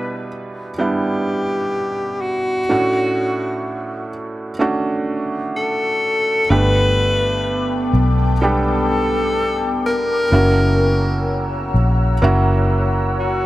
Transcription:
Already playing: felt piano B2 G3 B3 D4 E4, alto saxophone B4
0.78 felt piano G3 B3 D4 E4, alto saxophone G4
2.21 alto saxophone F#4
2.69 felt piano A2 A3 C#4 D4 F#4
4.59 felt piano A3 C#4 D4 F#4
5.57 alto saxophone A4
6.50 fingered electric bass G1, felt piano G2 D3 A3 B3 D4 G4, ambient pad B3 G5 A5 D6, alto saxophone B4
7.93 fingered electric bass B1
8.41 felt piano G3 B3 D4 G4, alto saxophone A4
9.86 alto saxophone A#4
10.31 fingered electric bass F#1, felt piano C#3 A#3 C#4 E4 F#4, ambient pad C#5 F#5 A#5 E6
11.74 fingered electric bass A#1
12.22 fingered electric bass F#1, felt piano A#3 C#4 E4 F#4
13.20 alto saxophone F#4

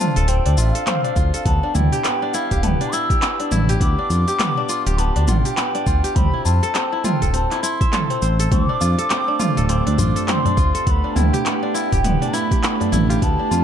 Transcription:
Already playing: kora C4 D4 A4, bansuri A5
0.00 kora F4
0.16 analog synth bass D1, kora A4, open hi-hat, cabasa
0.28 kora C4, bansuri G5, open hi-hat, cabasa
0.46 analog synth bass D2, kora D4, open hi-hat
0.57 analog synth bass A1, kora F4, bansuri E5, cabasa
0.74 kora A4, bansuri F5, open hi-hat, cabasa
0.87 kora C4, clap, mid tom, open hi-hat, cabasa
1.04 kora D4, open hi-hat
1.16 analog synth bass D2, kora F4, kick, cabasa
1.34 kora A4, open hi-hat, cabasa
1.46 analog synth bass D2, kora B3, bansuri A5, kick, open hi-hat, cabasa
1.63 kora D4
1.75 analog synth bass D2, kora E4, bansuri G5, mid tom, cabasa
1.92 kora G4, open hi-hat, cabasa
2.04 kora B3, clap, open hi-hat, cabasa
2.22 kora D4
2.34 kora E4, bansuri F5, cabasa
2.51 analog synth bass D1, kora G4, kick, open hi-hat, cabasa
2.63 kora B3, bansuri A5, mid tom, open hi-hat, cabasa
2.67 bansuri G5
2.81 kora D4, open hi-hat
2.92 kora E4, bansuri E6, cabasa
3.10 kora G4, kick, open hi-hat, cabasa
3.22 kora B3, clap, open hi-hat, cabasa
3.40 kora D4, open hi-hat
3.51 analog synth bass A1, kora E4, mid tom, cabasa
3.69 kora G4, open hi-hat, cabasa
3.81 analog synth bass D2, kora B3, bansuri D6, kick, open hi-hat, cabasa
3.99 kora D4
4.10 analog synth bass F2, kora F4, cabasa
4.28 kora G4, open hi-hat, cabasa
4.39 kora B3, clap, mid tom, open hi-hat, cabasa
4.57 kora D4
4.69 kora F4, cabasa
4.87 analog synth bass D1, kora G4, open hi-hat, cabasa
4.98 kora B3, bansuri A5, open hi-hat, cabasa
5.16 analog synth bass D2, kora D4, open hi-hat
5.27 analog synth bass A1, kora F4, bansuri G5, mid tom, cabasa
5.45 kora G4, open hi-hat, cabasa
5.57 kora B3, clap, open hi-hat, cabasa
5.75 kora D4, open hi-hat
5.87 analog synth bass D2, kora F4, kick, cabasa
6.04 kora G4, open hi-hat, cabasa
6.15 analog synth bass D2, kora C4, bansuri B5, kick, mid tom, open hi-hat, cabasa
6.33 kora E4
6.45 analog synth bass F2, kora F4, bansuri A5, cabasa
6.63 kora A4, open hi-hat, cabasa
6.75 kora C4, clap, open hi-hat, cabasa
6.93 kora E4
7.04 kora F4, bansuri G5, mid tom, cabasa
7.22 analog synth bass D1, kora A4, kick, open hi-hat, cabasa
7.34 kora C4, bansuri A5, open hi-hat, cabasa
7.51 kora E4, clap, open hi-hat
7.63 kora E4, bansuri C6, cabasa
7.81 kora E5, kick, open hi-hat, cabasa
7.93 kora A4, clap, mid tom, open hi-hat, cabasa
8.10 kora C4, open hi-hat
8.22 analog synth bass A1, kora C5, cabasa
8.40 kora A4, open hi-hat, cabasa
8.51 analog synth bass D2, kora C4, bansuri C#6, kick, mid tom, open hi-hat, cabasa
8.64 bansuri D6
8.69 kora D4
8.73 synth drone A3 G4
8.81 analog synth bass F2, kora F4, tabla na, cabasa
8.91 synth drone D4
8.98 kora A4, open hi-hat, tabla tin, cabasa
9.10 kora C4, clap, open hi-hat, cabasa
9.28 kora D4, synth drone C5, tabla na
9.39 kora F4, mid tom, tabla na, cabasa
9.57 analog synth bass D1, kora A4, open hi-hat, cabasa
9.69 kora C4, bansuri D6, open hi-hat, tabla na, cabasa
9.87 analog synth bass D2, kora D4, open hi-hat
9.98 analog synth bass A1, kora F4, tabla ge, cabasa
10.16 kora A4, open hi-hat, cabasa
10.28 kora C4, bansuri C6, clap, mid tom, open hi-hat, cabasa
10.45 kora D4, open hi-hat, tabla tin, tabla ge
10.57 analog synth bass D2, kora F4, kick, cabasa
10.74 kora A4, open hi-hat, tabla tin, cabasa
10.87 analog synth bass D2, kora B3, bansuri B5 C6, kick, open hi-hat, cabasa
11.04 kora D4
11.16 analog synth bass D2, kora E4, bansuri G5, mid tom, tabla na, cabasa
11.33 kora G4, open hi-hat, cabasa
11.45 kora B3, clap, open hi-hat, cabasa
11.55 synth drone B4
11.63 kora D4, tabla na
11.74 kora E4, tabla na, cabasa
11.92 analog synth bass D1, kora G4, kick, open hi-hat, tabla ge, cabasa
12.04 kora B3, mid tom, open hi-hat, cabasa
12.22 kora D4, open hi-hat
12.33 kora E4, bansuri B5, tabla tin, cabasa
12.51 kora G4, kick, open hi-hat, cabasa
12.63 kora B3, clap, open hi-hat, cabasa
12.80 kora D4, open hi-hat, tabla tin, tabla ge
12.92 analog synth bass A1, kora E4, mid tom, cabasa
13.10 kora G4, open hi-hat, tabla na, cabasa
13.22 analog synth bass D2, kora B3, bansuri A5, kick, open hi-hat, cabasa
13.39 kora D4
13.51 analog synth bass F2, kora F4, tabla na, cabasa

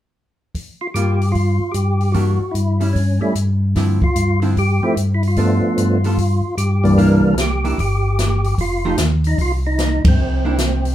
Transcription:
0.55 kick, open hi-hat
0.81 tonewheel organ F4
0.94 tonewheel organ G2 G4, hollow-body jazz guitar G3 A#3 F4, closed hi-hat
1.22 open hi-hat
1.32 tonewheel organ F4, kick, open hi-hat
1.72 tonewheel organ G2 G4, closed hi-hat
2.01 open hi-hat
2.12 hollow-body jazz guitar E3 A#3 D4 G4, tonewheel organ F#4, kick, open hi-hat
2.51 tonewheel organ G2 E4, closed hi-hat
2.80 hollow-body jazz guitar G3 C#4 E4, open hi-hat
2.93 tonewheel organ C#4, kick, open hi-hat
3.21 tonewheel organ G3 A3 C#4 E4
3.35 tonewheel organ G2, closed hi-hat
3.76 hollow-body jazz guitar D3 F3 C4 E4, kick, snare, open hi-hat
4.02 tonewheel organ F4, kick
4.16 tonewheel organ G2, closed hi-hat
4.42 hollow-body jazz guitar D3 F3 C4 E4, open hi-hat
4.56 tonewheel organ G4, kick, open hi-hat
4.83 tonewheel organ F3 A3 C4 E4
4.96 tonewheel organ G2, closed hi-hat
5.15 tonewheel organ E4
5.23 open hi-hat
5.28 tonewheel organ F4
5.36 tonewheel organ F3 A3 B3 D4, hollow-body jazz guitar G3 B3 F4 A4, kick, open hi-hat
5.77 tonewheel organ G2, closed hi-hat
6.04 hollow-body jazz guitar G3 B3 F4 A4, open hi-hat
6.18 kick, open hi-hat
6.57 tonewheel organ G2 G4, closed hi-hat
6.83 tonewheel organ C2 E3 G3 A#3 D4, open hi-hat
6.98 tonewheel organ C2 A#4, hollow-body jazz guitar A#3 D4 E4, kick, open hi-hat
7.38 tonewheel organ G4, snare, closed hi-hat
7.64 hollow-body jazz guitar A#3 D4 E4, open hi-hat
7.78 tonewheel organ G1 G4, kick, open hi-hat
8.19 snare, closed hi-hat
8.44 open hi-hat
8.58 tonewheel organ F1 F4, kick, open hi-hat
8.85 hollow-body jazz guitar F3 A3 D#4 G4
8.98 tonewheel organ D#2, snare, closed hi-hat
9.24 tonewheel organ D#4, open hi-hat
9.38 tonewheel organ C2 F4, kick, open hi-hat
9.67 tonewheel organ D#4
9.79 snare, closed hi-hat
10.04 tonewheel organ G2 C4, kick, ride
10.19 tonewheel organ C2
10.45 hollow-body jazz guitar A#3 D4 E4
10.58 snare, closed hi-hat
10.85 open hi-hat

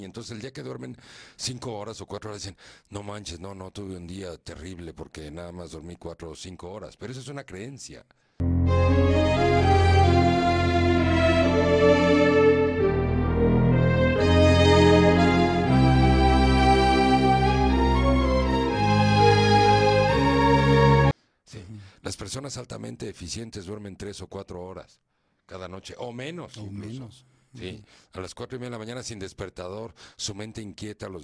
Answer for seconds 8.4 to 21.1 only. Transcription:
Already playing: double bass section F1, cello section F2
8.67 violin section C4 C5, viola section G#4
8.92 violin section C#4 C#5
9.13 violin section D#4 D#5
9.38 violin section F4 F5
9.62 violin section G4 G5
10.07 viola section F4, violin section F4 F5
11.00 violin section E4 E5
11.44 violin section D4 D5, viola section A4
12.81 double bass section E1, cello section E2, viola section G4
13.27 viola section A#4
13.73 viola section C5
14.19 double bass section F1, cello section F2, violin section D#4 D#5, viola section G#4
15.18 violin section F4 F5
15.67 double bass section C2, cello section C3, viola section E4, violin section G4 G5
17.21 viola section G4
17.46 violin section G#4 G#5
17.72 viola section F4, violin section A#4 A#5
17.99 violin section C#5 C#6
18.24 viola section E4, violin section C5 C6
18.48 violin section A#4 A#5
18.71 double bass section G#1, cello section G#2, violin section G#4 G#5, viola section C5
19.19 viola section A#4
19.66 viola section C5
20.13 double bass section C#2, cello section C#3, violin section A#4 A#5, viola section C#5
21.07 violin section G#4 G#5

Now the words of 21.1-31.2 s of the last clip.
Sí. Las personas altamente eficientes duermen tres o cuatro horas cada noche, o menos. O incluso. menos. Sí, a las cuatro y media de la mañana sin despertador, su mente inquieta los